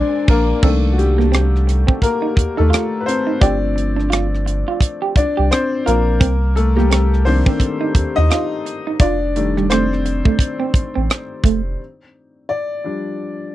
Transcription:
0.00 0.65 G#3 medium
0.00 0.65 C4 loud
0.00 0.60 D4 medium
0.00 0.64 D4 loud
0.00 0.60 A#4 medium
0.00 0.60 C5 medium
0.00 0.65 D5 loud
0.00 0.60 G#5 medium
0.28 0.53 A#1 loud
0.28 0.54 A#3 medium
0.28 0.54 A#4 medium
0.28 kick loud
0.28 crash medium
0.63 1.85 C2 loud
0.63 1.64 D#3 soft
0.63 0.91 A3 medium
0.63 1.64 A#3 soft
0.63 0.79 C4 medium
0.63 1.64 D4 medium
0.63 0.90 A4 medium
0.63 kick loud
0.63 crash medium
0.92 0.98 F#4 medium
0.98 1.99 G3 medium
0.98 2.06 G4 medium
0.98 muted clean electric guitar stroke soft
0.98 closed hi-hat medium
1.18 1.29 A#3 medium
1.18 cross-stick soft
1.32 1.48 C4 medium
1.32 cross-stick loud
1.32 closed hi-hat medium
1.56 cross-stick soft
1.67 muted clean electric guitar stroke soft
1.67 cross-stick soft
1.67 closed hi-hat medium
1.87 1.98 C4 medium
1.87 kick loud
2.02 2.55 A#3 medium
2.02 2.54 A#4 medium
2.02 kick medium
2.02 closed hi-hat medium
2.22 2.33 D#4 medium
2.36 2.46 D#2 soft
2.36 muted clean electric guitar stroke soft
2.36 kick medium
2.36 closed hi-hat medium
2.57 2.72 D#2 medium
2.57 2.99 A3 medium
2.57 2.68 D#4 medium
2.57 3.03 A4 medium
2.70 2.87 F4 medium
2.70 closed hi-hat medium
2.74 cross-stick loud
3.01 3.07 B4 medium
3.06 3.40 C4 medium
3.06 3.39 C5 medium
3.06 muted clean electric guitar stroke soft
3.06 closed hi-hat medium
3.27 3.38 D#4 medium
3.41 4.64 G1 loud
3.41 3.91 F3 soft
3.41 3.91 A3 soft
3.41 3.91 C4 medium
3.41 5.13 D4 medium
3.41 3.57 G4 medium
3.41 5.15 D5 medium
3.41 kick loud
3.41 closed hi-hat medium
3.76 muted clean electric guitar stroke soft
3.76 closed hi-hat medium
3.96 4.07 D4 medium
3.96 cross-stick soft
4.10 4.26 F4 medium
4.10 cross-stick loud
4.10 closed hi-hat medium
4.35 cross-stick soft
4.46 muted clean electric guitar stroke soft
4.46 closed hi-hat medium
4.68 4.78 F4 medium
4.80 kick medium
4.80 closed hi-hat medium
5.02 5.12 G4 medium
5.16 5.25 C2 soft
5.16 5.50 D4 medium
5.16 5.49 D5 medium
5.16 muted clean electric guitar stroke soft
5.16 kick medium
5.16 closed hi-hat medium
5.37 5.51 C2 medium
5.37 5.48 G4 medium
5.51 5.85 C4 medium
5.51 5.87 C5 medium
5.51 cross-stick loud
5.51 closed hi-hat medium
5.86 6.19 A#1 medium
5.86 6.53 A#3 medium
5.86 6.02 F4 medium
5.86 6.58 A#4 medium
5.86 closed hi-hat medium
6.20 7.43 C2 loud
6.20 6.36 C4 medium
6.20 kick loud
6.20 closed hi-hat medium
6.56 6.77 A3 medium
6.56 6.75 A4 medium
6.56 muted clean electric guitar stroke soft
6.56 closed hi-hat medium
6.76 7.23 G3 medium
6.76 6.87 A#3 medium
6.76 7.27 G4 medium
6.76 cross-stick soft
6.90 7.06 C4 medium
6.90 cross-stick loud
6.90 closed hi-hat medium
7.14 cross-stick soft
7.25 7.75 D#3 soft
7.25 7.75 A#3 soft
7.25 8.13 C4 medium
7.25 7.75 D4 medium
7.25 8.19 C5 medium
7.25 muted clean electric guitar stroke soft
7.25 cross-stick soft
7.25 open hi-hat soft
7.46 7.57 C4 medium
7.46 kick loud
7.60 kick medium
7.60 closed hi-hat medium
7.81 7.91 D#4 medium
7.95 8.04 D#2 soft
7.95 muted clean electric guitar stroke soft
7.95 kick medium
7.95 closed hi-hat medium
8.16 8.30 D#2 medium
8.16 8.27 D#4 medium
8.16 8.97 D#4 medium
8.16 9.02 D#5 loud
8.30 8.46 F4 medium
8.30 cross-stick loud
8.30 closed hi-hat medium
8.66 muted clean electric guitar stroke soft
8.66 closed hi-hat medium
8.87 8.97 D#4 medium
9.00 10.22 F1 loud
9.00 9.36 D4 medium
9.00 9.17 F4 medium
9.00 9.66 D5 loud
9.00 kick loud
9.00 closed hi-hat medium
9.36 10.36 D#3 soft
9.36 10.36 G3 soft
9.36 10.37 A3 soft
9.36 10.37 D4 medium
9.36 muted clean electric guitar stroke soft
9.36 closed hi-hat medium
9.57 9.67 G3 medium
9.57 cross-stick soft
9.70 9.86 A3 medium
9.70 11.41 C4 medium
9.70 11.40 C5 medium
9.70 cross-stick loud
9.70 closed hi-hat medium
9.93 cross-stick soft
10.06 muted clean electric guitar stroke soft
10.06 closed hi-hat medium
10.25 10.36 A3 medium
10.25 kick medium
10.39 kick medium
10.39 closed hi-hat medium
10.60 10.70 C4 medium
10.74 10.83 A1 soft
10.74 muted clean electric guitar stroke soft
10.74 kick medium
10.74 closed hi-hat medium
10.95 11.09 A1 medium
10.95 11.06 C4 medium
11.10 cross-stick loud
11.10 closed hi-hat medium
11.44 11.76 F1 medium
11.44 11.60 A3 medium
11.44 kick medium
11.44 closed hi-hat medium
12.49 13.55 D5 medium
12.84 13.55 F3 soft
12.84 13.55 G3 soft
12.84 13.55 D4 soft

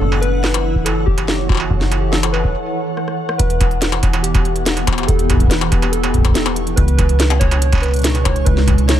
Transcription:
0.00 1.68 F#1 medium
0.00 3.38 E3 medium
0.00 1.37 B3 medium
0.00 2.55 E4 medium
0.00 0.22 A4 loud
0.00 2.55 F#5 medium
0.12 struck metal medium
0.20 0.87 B4 loud
0.20 4.75 C#5 medium
0.20 closed hi-hat soft
0.44 snare loud
0.44 struck metal medium
0.54 8.11 F#5 medium
0.54 closed hi-hat medium
0.54 struck metal medium
0.75 kick medium
0.85 1.07 A4 loud
0.85 closed hi-hat medium
0.85 struck metal medium
1.06 1.50 G4 medium
1.06 4.18 A4 medium
1.06 kick loud
1.18 closed hi-hat medium
1.18 struck metal medium
1.28 snare loud
1.48 1.98 F#4 medium
1.48 kick loud
1.48 struck metal soft
1.52 struck metal medium
1.55 struck metal medium
1.57 struck metal medium
1.60 struck metal medium
1.70 2.55 F#1 medium
1.70 kick medium
1.81 snare medium
1.92 closed hi-hat medium
1.92 struck metal medium
2.01 2.11 G4 medium
2.11 2.34 A4 loud
2.11 snare loud
2.23 closed hi-hat medium
2.23 struck metal loud
2.32 2.53 B4 loud
2.32 struck metal medium
2.44 kick medium
2.97 cross-stick medium
3.08 cross-stick medium
3.29 cross-stick medium
3.38 5.06 E1 medium
3.38 6.77 E3 medium
3.38 9.00 D4 medium
3.38 3.98 B4 medium
3.38 9.00 C#6 medium
3.38 kick loud
3.38 closed hi-hat loud
3.50 closed hi-hat soft
3.61 kick loud
3.61 closed hi-hat medium
3.61 struck metal medium
3.69 7.31 B3 loud
3.69 closed hi-hat soft
3.82 snare loud
3.82 closed hi-hat loud
3.92 closed hi-hat soft
3.92 struck metal medium
4.00 7.35 G4 medium
4.00 kick loud
4.00 closed hi-hat medium
4.00 struck metal medium
4.13 closed hi-hat soft
4.13 struck metal medium
4.23 4.83 G4 medium
4.23 closed hi-hat loud
4.34 kick loud
4.34 closed hi-hat soft
4.34 struck metal medium
4.45 closed hi-hat soft
4.56 closed hi-hat soft
4.66 snare loud
4.66 closed hi-hat medium
4.77 closed hi-hat soft
4.77 struck metal soft
4.87 kick medium
4.87 closed hi-hat medium
4.87 struck metal medium
4.87 struck metal soft
4.93 struck metal medium
4.98 closed hi-hat soft
4.98 struck metal medium
5.03 5.51 A4 medium
5.03 struck metal soft
5.08 6.75 E1 medium
5.08 kick loud
5.08 closed hi-hat loud
5.19 closed hi-hat soft
5.30 kick soft
5.30 closed hi-hat medium
5.30 struck metal medium
5.33 kick medium
5.37 kick medium
5.37 closed hi-hat soft
5.40 kick medium
5.44 kick medium
5.47 5.94 B4 medium
5.47 kick loud
5.47 snare loud
5.47 closed hi-hat loud
5.61 closed hi-hat soft
5.61 struck metal medium
5.72 kick loud
5.72 closed hi-hat medium
5.72 struck metal medium
5.82 closed hi-hat soft
5.82 struck metal medium
5.92 6.32 A4 loud
5.92 closed hi-hat loud
6.03 closed hi-hat soft
6.03 struck metal medium
6.14 kick medium
6.14 closed hi-hat soft
6.18 kick medium
6.21 kick medium
6.21 closed hi-hat soft
6.21 struck metal medium
6.25 kick medium
6.28 kick loud
6.32 6.78 A4 loud
6.32 kick loud
6.32 snare loud
6.32 closed hi-hat medium
6.46 closed hi-hat soft
6.46 struck metal medium
6.46 struck metal soft
6.56 closed hi-hat medium
6.67 closed hi-hat soft
6.76 8.44 C#2 medium
6.76 9.00 B2 medium
6.76 6.96 B4 loud
6.76 kick loud
6.76 closed hi-hat loud
6.88 closed hi-hat soft
6.97 7.41 B4 loud
6.97 kick loud
6.97 closed hi-hat medium
6.97 struck metal medium
7.09 9.00 G#3 medium
7.09 closed hi-hat soft
7.20 snare loud
7.20 closed hi-hat loud
7.25 9.00 C#5 medium
7.30 closed hi-hat soft
7.30 struck metal medium
7.39 7.84 C#5 loud
7.39 kick loud
7.39 closed hi-hat medium
7.39 struck metal medium
7.51 closed hi-hat soft
7.51 struck metal medium
7.62 closed hi-hat loud
7.70 9.00 E4 medium
7.70 kick loud
7.70 closed hi-hat soft
7.70 struck metal medium
7.75 struck metal medium
7.78 struck metal soft
7.80 8.26 B4 loud
7.80 closed hi-hat soft
7.80 struck metal soft
7.83 struck metal soft
7.86 struck metal soft
7.88 struck metal soft
7.91 closed hi-hat soft
7.91 struck metal soft
7.96 closed hi-hat soft
7.99 closed hi-hat soft
8.02 snare loud
8.02 closed hi-hat soft
8.04 closed hi-hat medium
8.07 closed hi-hat soft
8.09 closed hi-hat soft
8.12 closed hi-hat soft
8.15 closed hi-hat soft
8.15 struck metal soft
8.24 8.46 C#5 loud
8.24 kick medium
8.24 closed hi-hat medium
8.24 struck metal medium
8.24 struck metal soft
8.36 closed hi-hat soft
8.45 9.00 C#2 medium
8.45 8.89 B4 loud
8.45 kick loud
8.45 closed hi-hat medium
8.57 snare medium
8.68 kick loud
8.68 closed hi-hat medium
8.68 struck metal medium
8.71 kick medium
8.75 kick medium
8.75 closed hi-hat soft
8.87 9.00 C#5 loud
8.87 snare loud
8.87 closed hi-hat medium

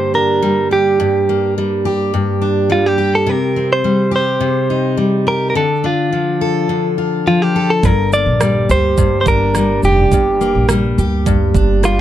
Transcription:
0.00 0.98 G2 medium
0.00 1.07 D3 medium
0.00 0.42 G3 medium
0.00 1.28 A#3 medium
0.00 0.71 G4 medium
0.00 0.15 C5 medium
0.14 2.40 D4 soft
0.14 0.68 A#4 medium
0.42 1.57 G3 medium
0.71 1.85 G4 medium
0.71 1.53 G4 medium
1.00 2.12 G2 medium
1.29 3.34 A#3 medium
1.58 2.69 G3 medium
1.85 2.98 G4 medium
2.14 3.33 G2 medium
2.41 3.33 D4 medium
2.70 3.84 G3 medium
2.70 2.86 F4 medium
2.86 3.15 G4 medium
2.98 4.11 G4 medium
3.15 3.29 A4 medium
3.27 4.39 C3 medium
3.27 3.72 A#4 medium
3.56 5.62 C4 soft
3.73 4.11 C5 medium
3.84 4.96 G3 medium
4.11 5.26 G4 medium
4.16 4.96 C5 medium
4.40 5.55 C3 medium
4.70 5.61 D#4 medium
4.97 5.61 G3 medium
5.27 5.61 G4 medium
5.27 5.48 A#4 medium
5.50 5.56 A#4 medium
5.55 6.69 D3 medium
5.55 5.86 A4 medium
5.84 8.12 D4 soft
5.84 6.95 F4 medium
6.13 7.26 F3 medium
6.41 7.54 A4 medium
6.69 10.19 D3 medium
6.98 7.89 F4 medium
7.27 7.90 F3 medium
7.27 7.42 F4 medium
7.42 7.71 G4 medium
7.56 7.90 A4 medium
7.70 7.85 A4 medium
7.83 8.23 G1 medium
7.83 8.96 G2 medium
7.83 8.13 A#4 medium
7.83 kick medium
7.83 shaker medium
8.12 10.40 A#3 medium
8.12 8.71 D5 medium
8.12 shaker soft
8.26 8.66 A#1 medium
8.41 9.55 G3 medium
8.41 cross-stick loud
8.41 shaker medium
8.69 9.22 D2 medium
8.69 9.84 G4 medium
8.69 9.20 C5 medium
8.69 shaker soft
8.98 10.12 G2 medium
8.98 kick medium
8.98 shaker medium
9.21 9.27 C5 medium
9.26 9.79 G1 medium
9.26 11.54 D4 soft
9.26 9.80 A#4 medium
9.26 kick medium
9.26 shaker soft
9.55 10.69 G3 medium
9.55 cross-stick medium
9.55 shaker medium
9.83 10.10 F1 medium
9.83 10.98 G4 medium
9.83 10.66 G4 medium
9.83 shaker soft
10.11 10.51 G1 medium
10.11 11.25 G2 medium
10.11 kick medium
10.11 shaker medium
10.41 12.00 A#3 soft
10.41 shaker soft
10.55 10.94 A#1 medium
10.69 11.83 G3 medium
10.69 cross-stick loud
10.69 shaker medium
10.98 11.51 D2 medium
10.98 12.00 G4 medium
10.98 shaker soft
11.26 12.00 G2 medium
11.26 kick medium
11.26 shaker medium
11.55 12.00 G1 medium
11.55 12.00 D4 soft
11.55 kick medium
11.55 shaker soft
11.83 12.00 G3 medium
11.83 11.99 F4 medium
11.83 cross-stick medium
11.83 shaker medium

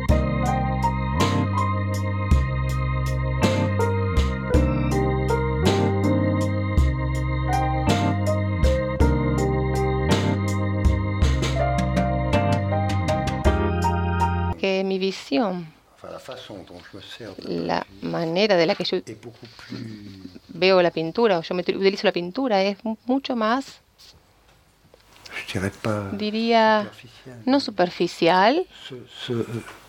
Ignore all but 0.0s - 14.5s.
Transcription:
0.08 1.20 C2 medium
0.08 0.59 D#3 soft
0.08 0.59 A#3 soft
0.08 4.51 C4 medium
0.08 4.51 D#4 medium
0.08 4.51 A#4 medium
0.08 4.51 C5 medium
0.08 0.59 D5 soft
0.08 0.46 D#5 medium
0.08 kick medium
0.08 closed hi-hat medium
0.43 0.47 F#5 soft
0.43 closed hi-hat medium
0.48 0.83 G5 medium
0.82 1.19 A#5 medium
0.82 closed hi-hat medium
1.15 1.20 B5 soft
1.20 2.27 G2 medium
1.20 1.44 C3 medium
1.20 1.44 D#3 medium
1.20 1.43 A#3 medium
1.20 1.42 D4 medium
1.20 1.56 C6 medium
1.20 snare medium
1.20 closed hi-hat medium
1.53 1.58 B5 soft
1.53 3.02 C6 medium
1.57 closed hi-hat soft
1.94 closed hi-hat medium
2.31 3.39 C2 medium
2.31 kick loud
2.31 closed hi-hat medium
2.69 closed hi-hat medium
3.06 closed hi-hat medium
3.42 4.16 G2 medium
3.42 3.66 C3 soft
3.42 3.65 D#3 medium
3.42 3.65 A#3 medium
3.42 3.65 D4 medium
3.42 3.79 C5 medium
3.42 snare medium
3.42 closed hi-hat medium
3.79 4.52 A#4 medium
3.79 closed hi-hat medium
4.16 4.51 C2 medium
4.16 kick medium
4.16 snare soft
4.16 closed hi-hat medium
4.50 5.65 C2 medium
4.50 5.03 D#3 soft
4.50 5.03 A#3 soft
4.50 4.55 B4 medium
4.50 kick medium
4.50 closed hi-hat medium
4.54 4.90 C4 medium
4.54 5.04 D4 soft
4.54 4.90 A#4 medium
4.54 4.91 C5 medium
4.54 4.92 D5 medium
4.54 4.92 E5 medium
4.91 8.95 D#3 medium
4.91 8.96 C4 medium
4.91 5.28 G4 medium
4.91 8.96 A#4 medium
4.91 8.96 C5 medium
4.91 closed hi-hat medium
5.28 5.65 A#4 medium
5.28 closed hi-hat medium
5.63 6.73 G2 medium
5.63 5.88 A#3 medium
5.63 5.88 D4 medium
5.63 5.67 F#4 soft
5.63 snare loud
5.63 closed hi-hat medium
5.67 5.89 C3 soft
5.67 5.89 D#3 medium
5.67 6.02 G4 medium
6.03 6.36 D#3 soft
6.03 6.36 A#3 soft
6.03 6.75 C4 medium
6.03 6.37 D4 soft
6.03 closed hi-hat medium
6.41 closed hi-hat medium
6.77 7.85 C2 medium
6.77 kick medium
6.77 closed hi-hat medium
7.14 closed hi-hat soft
7.48 7.52 F#5 medium
7.53 7.88 G5 medium
7.53 closed hi-hat medium
7.87 8.62 G2 medium
7.87 8.11 C3 medium
7.87 8.11 D#3 medium
7.87 8.11 A#3 medium
7.87 8.10 D4 medium
7.87 8.25 F5 medium
7.87 snare medium
7.87 closed hi-hat medium
8.26 8.62 D#5 medium
8.26 closed hi-hat medium
8.62 8.97 C2 medium
8.62 9.00 C5 medium
8.62 kick medium
8.62 snare soft
8.62 closed hi-hat medium
8.99 10.11 C2 medium
8.99 9.49 D#3 soft
8.99 13.42 D#3 medium
8.99 9.49 A#3 soft
8.99 13.42 C4 medium
8.99 9.50 D4 soft
8.99 13.42 A#4 medium
8.99 9.37 A#4 medium
8.99 13.42 C5 medium
8.99 kick medium
8.99 closed hi-hat medium
9.38 9.72 G4 medium
9.38 closed hi-hat medium
9.74 11.19 G4 medium
9.74 closed hi-hat medium
10.09 11.18 G2 medium
10.09 10.33 C3 medium
10.09 10.33 D#3 medium
10.09 10.33 A#3 medium
10.09 10.32 D4 medium
10.09 snare loud
10.09 closed hi-hat medium
10.48 closed hi-hat medium
10.84 kick medium
10.84 closed hi-hat medium
11.22 12.30 C2 medium
11.22 kick loud
11.22 snare medium
11.42 snare soft
11.56 11.94 D5 medium
11.56 11.60 E5 soft
11.60 11.95 F5 medium
11.78 high tom medium
11.96 12.31 D5 medium
11.96 12.33 F5 medium
11.96 high tom medium
12.33 13.08 G2 medium
12.33 12.57 C3 soft
12.33 12.57 D#3 medium
12.33 12.56 A#3 medium
12.33 12.56 D4 medium
12.33 12.69 D5 medium
12.33 12.71 F5 medium
12.33 mid tom medium
12.52 mid tom medium
12.71 13.06 D#5 medium
12.71 13.07 G5 medium
12.89 floor tom medium
13.08 13.42 C2 medium
13.08 13.43 D#5 medium
13.08 13.45 G5 medium
13.08 floor tom medium
13.27 floor tom medium
13.44 14.53 F2 medium
13.44 13.68 F3 medium
13.44 14.53 F3 medium
13.44 14.53 G3 soft
13.44 13.68 G#3 medium
13.44 14.53 G#3 soft
13.44 14.53 D#4 soft
13.44 13.69 D#4 medium
13.44 14.53 F4 medium
13.44 14.53 G4 medium
13.44 13.69 G4 medium
13.44 14.53 D#5 medium
13.44 13.80 D#5 medium
13.44 13.82 G5 medium
13.44 kick loud
13.44 closed hi-hat medium
13.82 14.18 G5 medium
13.82 14.19 A#5 medium
13.82 closed hi-hat medium
14.19 14.53 G5 medium
14.19 14.53 A#5 medium
14.19 closed hi-hat medium

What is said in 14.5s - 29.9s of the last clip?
que mi visión, la manera de la que yo veo la pintura, o yo me utilizo la pintura, es mucho más diría, no superficial,